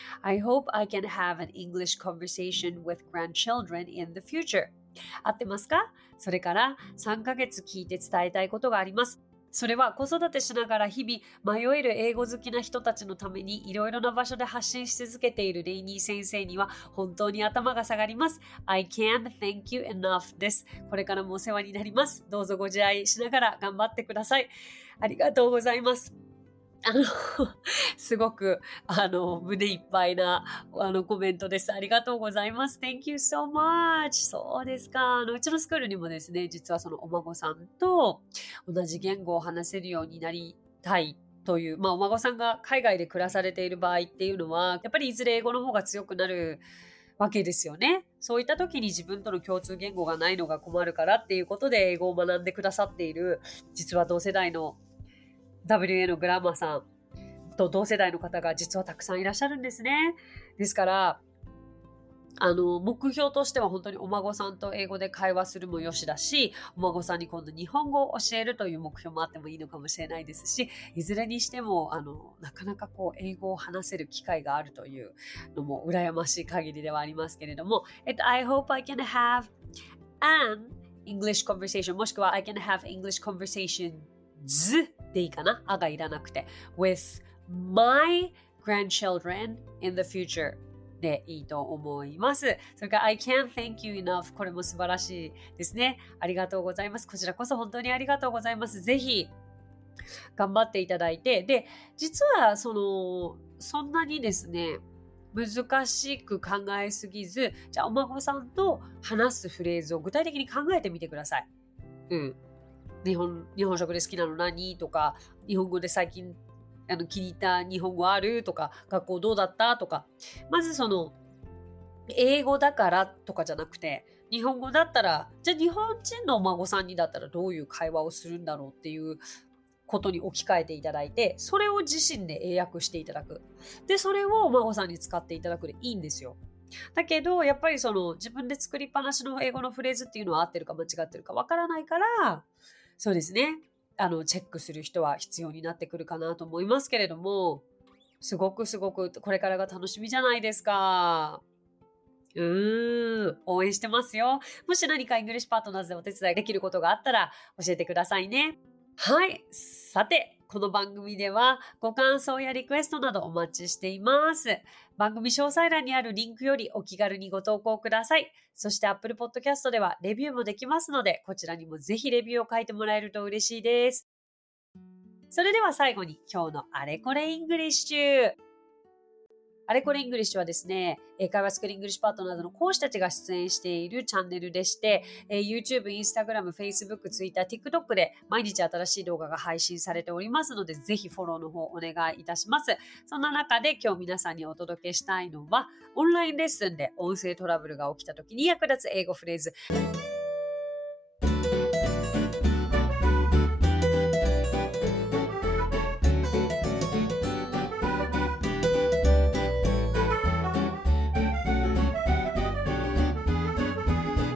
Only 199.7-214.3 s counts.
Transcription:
Already playing: E2
199.72 E3 G3 C#4 E4 A4 E5
199.94 D5
201.22 D2 D3 F#3 A3 D4 F#4 B4
201.27 A4
201.43 B4
201.52 D3 F#3 A3 D4 F#4 B4
201.73 E5
201.81 A1 D3 F#3 A3 D4 F#4 B4
201.86 D5
202.03 C#5
202.14 D3 F#3 A3 D4 F#4 B4
202.33 B4
202.41 D2 D3 F#3 A3 B3 D4 F#4 A4 B4
202.45 A4
202.70 B1 D3 F#3 A3 B3 D4 F#4 A4 B4 D5
202.90 C#5
203.01 C#2 D3 F#3 A3 B3 D4 F#4 A4 B4
203.31 D2 D3 F#3 A3 B3 D4 F#4 A4 B4
203.61 E2 E3 G3 B3 D4 E4 G4 B4
203.82 B4
203.91 E3 G3 B3 D4 E4 G4 B4
204.13 E5
204.21 B1 E3 G3 B3 D4 E4 G4 B4
204.25 D5
204.44 C#5
204.52 E3 G3 B3 D4 E4 G4 B4
204.74 B4
204.81 A1 E3 G3 C#4 E4 A4
204.87 A4
205.11 E3 G3 C#4 E4 F#4 A4
205.29 G4
205.41 E1 E3 G3 C#4 E4 A4
205.58 B4
205.71 E3 G3 C#4 E4 A4 C#5
206.02 D2 D3 F#3 A3 C#4 F#4 A4
206.23 B4
206.33 D3 F#3 A3 C#4 F#4 A4
206.50 E5
206.62 A1 D3 F#3 A3 C#4 F#4 A4 D5
206.81 C#5
206.91 D3 F#3 A3 C#4 F#4 A4
207.10 B4
207.21 G1 D3 F#3 B3 D4 G4 A4
207.52 D3 F#3 B3 D4 G4
207.70 A4
207.82 D2 D3 F#3 B3 D4 G4 B4
208.00 D5
208.11 D3 F#3 B3 D4 G4 B4
208.41 E1 E3 G3 B3 D4 E4 G4
208.45 B4
208.63 B4
208.72 D2 E3 G3 B3 D4 E4 G4 B4
208.92 E5
209.02 C#2 E3 G3 B3 D4 E4 G4 B4 D5
209.33 B1 E3 G3 B3 D4 E4 G4 B4
209.62 A1 E3 G3 C#4 E4 A4 C#5
209.93 E3 G3 C#4 E4 A4 B4
210.09 A4
210.24 E2 E3 G3 C#4 E4 A4
210.43 F#4
210.53 E3 G3 C#4 E4 A4
210.73 G4
210.85 D2 D3 F#3 A3 C#4 F#4 A4
211.13 C#2 D3 F#3 A3 C#4 F#4 A4 G5
211.32 F5
211.45 B1 D3 F#3 A3 C#4 F#4 A4 F#5
211.63 A3 C#4 F#4 A4
211.75 C#2 D3 F#3 A3 C#4 F#4 A4 C#5
211.93 E5, muted upright bass stroke
212.06 D2 D3 F#3 B3 D4 G4 F#5
212.23 E5, muted upright bass stroke
212.35 G1 D3 F#3 B3 D4 G4 D#5
212.54 D5
212.64 B1 D3 F#3 B3 D4 G4 C#5
212.84 B3 D4 G4
212.95 D2 D3 F#3 B3 D4 G4
213.15 A4
213.26 E2 E3 B3 D4 G#4 B4
213.44 A4
213.56 F#2 E3 B3 D4 G#4 B4 C#5
213.76 A4
213.86 E2 E3 B3 D4 G#4 B4
214.04 B3 D4 G#4, muted upright bass stroke
214.16 B2 E3 B3 D4 G#4 B4

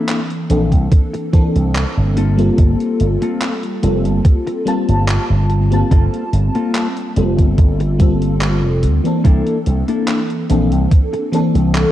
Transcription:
Already playing: E3 A#3 C4 D4 E4 A4
0.09 clap, closed hi-hat
0.30 closed hi-hat
0.49 A#1 E3 A#3 C4 D4 A4, muted clean electric guitar stroke, closed hi-hat
0.72 C2, kick, closed hi-hat
0.92 muted clean electric guitar stroke, kick, closed hi-hat
1.13 muted clean electric guitar stroke, closed hi-hat
1.32 E3 A#3 C4 D4 A4, muted clean electric guitar stroke, kick, closed hi-hat
1.55 C2, closed hi-hat
1.75 clap, closed hi-hat
1.97 G1
2.16 A#3 C4 F4 A4, closed hi-hat
2.37 G3 A#3 C4 F4 A4, closed hi-hat
2.58 G1, kick, closed hi-hat
2.80 closed hi-hat
3.00 G1, closed hi-hat
3.22 A#3 C4 F4 A4, closed hi-hat
3.41 clap, closed hi-hat
3.63 closed hi-hat
3.82 F1 G3 A#3 C4 F4 A4, muted clean electric guitar stroke, closed hi-hat
4.05 G1, closed hi-hat
4.25 muted clean electric guitar stroke, kick, closed hi-hat
4.47 muted clean electric guitar stroke, closed hi-hat
4.65 G3 A#3 C4 F4 A5, muted clean electric guitar stroke, closed hi-hat
4.89 G1, closed hi-hat
5.08 clap, closed hi-hat
5.30 G1
5.50 muted clean electric guitar stroke, closed hi-hat
5.70 G3 A#3 C4 F4 A5, closed hi-hat
5.91 G1 A#3 C4 F4 A4, kick, closed hi-hat
6.14 closed hi-hat
6.33 G1, closed hi-hat
6.55 A#3 C4 F4 A4, closed hi-hat
6.75 clap, closed hi-hat
6.97 closed hi-hat
7.16 F1 G3 A#3 C4 F4 A4, muted clean electric guitar stroke, closed hi-hat
7.38 G1, kick, closed hi-hat
7.58 G1, muted clean electric guitar stroke, kick, closed hi-hat
7.80 muted clean electric guitar stroke, closed hi-hat
7.99 G3 A#3 C4 F4 A4, muted clean electric guitar stroke, kick, closed hi-hat
8.22 closed hi-hat
8.41 clap, closed hi-hat
8.64 F1
8.83 D2, muted clean electric guitar stroke, closed hi-hat
9.04 E3 A#3 C4 D4 A4, closed hi-hat
9.24 C2 A#3 D4 E4 A4, kick, closed hi-hat
9.47 closed hi-hat
9.66 C2, closed hi-hat
9.88 A#3 D4 E4 A4, closed hi-hat
10.08 clap, closed hi-hat
10.30 closed hi-hat
10.49 A#1 E3 A#3 C4 D4 A4, muted clean electric guitar stroke, closed hi-hat
10.72 C2, closed hi-hat
10.91 muted clean electric guitar stroke, kick, closed hi-hat
11.13 muted clean electric guitar stroke, closed hi-hat
11.32 E3 A#3 C4 D4 A4, muted clean electric guitar stroke, closed hi-hat
11.55 C2, closed hi-hat
11.75 clap, closed hi-hat

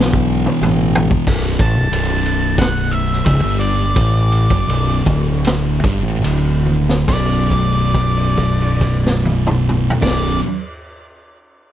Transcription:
Already playing: B1 E2 B2 E3
0.00 snare
0.13 kick
0.46 mid tom
0.61 A1, mid tom
0.95 floor tom
1.11 kick
1.27 B0 B1, kick, crash
1.59 A1 A2 A5, kick, ride
1.75 B0 B1
1.92 B0 B1, ride
2.26 ride
2.58 F#5, kick, snare, ride
2.92 E5, ride
3.12 snare
3.26 C#1 C#2 E5, kick, ride
3.43 G1 G2
3.60 D5, ride
3.96 A1 A2, kick, ride
4.32 ride
4.50 F#1 F#2, kick
4.69 B0 B1, ride
5.06 D1 D2, kick, ride
5.44 snare, ride
5.84 G1 G2, kick, ride
6.03 A1 A2
6.23 D1 D2, ride
6.66 high tom
6.89 snare
7.06 B0 B1 F#2 D5, kick, crash
7.10 B2
7.51 kick, crash
7.73 crash
7.95 kick, crash
8.17 crash
8.38 kick, crash
8.60 crash
8.81 kick, crash
9.06 snare
9.25 high tom
9.47 mid tom
9.69 mid tom
9.90 floor tom
10.01 B0 B1 F#2 B2 D5, kick, crash
10.05 snare

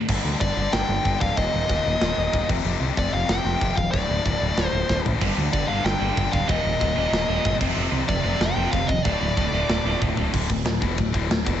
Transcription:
0.00 D2
0.08 G1 G2 D3, kick, crash, china
0.16 G2 D3
0.24 D2 G2 D3
0.30 G2 D3
0.38 G1 G2 D3 D5, kick, china
0.46 G2 D3
0.53 G1 G2 D3
0.61 G2 D3
0.69 G1 G2 D3 G5, snare, china
0.76 G2 D3
0.84 G2 D3
0.88 G1 G2
0.93 D3
1.00 G2 D3
1.05 G1 G2 D3, kick, china
1.14 G2 D3
1.21 D1 G2 D3 F5, kick
1.30 G2 D3
1.37 D#1 D#2 A#2 D#5, kick, china
1.45 D#2 A#2
1.51 D#1 D#2 A#2
1.59 D#2 A#2
1.67 D#1 D#2 A#2, kick, china
1.74 D#2 A#2
1.81 D#2 A#2
1.86 D#1 D#2
1.90 A#2
1.96 D#2 A#2
2.01 D#1 D#2 A#2, snare, china
2.11 D#2 A#2
2.17 D#1 D#2 A#2
2.27 D#2 A#2
2.33 D#1 D#2 A#2, kick, china
2.41 D#2 A#2
2.48 F1 F2 C3, kick, crash
2.55 F2 C3
2.63 F1 F2 C3, china
2.71 F2 C3
2.79 C2 F2 C3
2.86 F2 C3
2.94 F1 F2 C3, kick, china
2.98 F2 C3 D5
3.08 F2 C3
3.13 F1 C3 F5
3.17 F2
3.24 F2 C3
3.29 F1 F2 C3 G5, snare, china
3.39 F2 C3
3.45 F1 F2 C3
3.54 F2 C3
3.61 F1 F2 C3, kick, china
3.69 F2 C3
3.76 D#1 F5, kick
3.91 D1 D2 A2 D5, kick, china
4.01 D2 A2
4.08 D1 D2 A2
4.16 D2 A2
4.22 D1 D2 A2, kick, china
4.30 D2 A2
4.38 D1 D2 A2
4.45 D2 A2
4.53 D2 A2
4.57 D1 A2, snare, china
4.62 D2
4.66 D2 A2 C5
4.73 D1 D2 A2
4.83 D2 A2
4.89 D1 D2 A2, kick, snare
4.99 D2 A2
5.05 A1 D2 A2, floor tom
5.14 D2 A2
5.20 G1 G2 D3 G3, kick, china, crash
5.28 G2 D3
5.35 D2 G2 D3
5.43 G2 D3
5.51 G1 G2 D3 D5, kick, china
5.57 G2 D3
5.66 G1 G2 D3 G3 F5
5.73 G2 D3
5.79 G2 D3
5.84 G1 G2 G5, snare, china
5.88 G2 D3
5.96 G2 D3
6.01 G1 G2 D3 G3
6.11 G2 D3
6.17 G1 G2 D3, kick, china
6.26 G2 D3
6.33 D1 G2 D3 F5, kick
6.41 G2 D3
6.48 D#1 D#2 A#2 D#3 D#5, kick, china
6.56 D#2 A#2
6.63 D#1 D#2 A#2
6.71 D#2 A#2
6.78 D#1 D#2 A#2, kick, china
6.86 D#2 A#2
6.93 D#1 D#2 A#2
6.97 A#2 D#3
7.01 D#2
7.08 D#1 D#2 A#2
7.13 D#2 A#2, snare, china
7.23 D#2 A#2
7.28 D#1 D#2 A#2 D#3
7.38 D#2 A#2
7.45 G1 D#2 A#2, kick, china
7.52 D#2 A#2
7.60 F1 F2 C3 F3, kick, crash
7.68 F2 C3
7.75 F1 F2 C3 F3, china
7.83 F2 C3
7.91 C2 F2 C3
7.98 F2 C3
8.06 F1 F2 C3 D5, kick, china
8.14 F2 C3
8.20 F1 F2 C3
8.25 F3
8.29 F2 C3
8.36 F2 C3
8.40 F1 F2 C3 G5, snare, china
8.50 F2 C3
8.56 F1 F2 C3 F3
8.66 F2 C3
8.71 F1 F2 C3 F5, kick, china
8.81 F2 C3
8.87 D#1 F2 C3 D#5, kick
9.03 D1 D2 A2 D3 D5, kick, china
9.12 D2 A2
9.21 D1 D2 A2
9.28 D2 A2
9.37 D1 D2 A2, kick, china
9.44 D2 A2
9.52 D1 D2 A2 D3
9.60 D2 A2
9.68 D1 D2 A2, snare, china
9.76 D2 A2
9.84 D1 D2 A2 D3
9.92 D2 A2
9.99 D1 D2 A2, kick, high tom
10.07 D2 A2
10.14 D1 D2 A2, floor tom
10.23 D2 A2
10.32 D1 D2 A2 D3, kick, crash
10.48 D1 D2 A2, kick, ride
10.65 D1 D2 A2, snare, ride
10.80 E1 E2 B2 E3, kick, ride
10.97 D1 D2 A2, kick, ride
11.12 D1 D2 A2 D3, kick, ride
11.28 D1 D2 A2, snare, ride
11.45 E1 E2 B2 E3, kick, ride

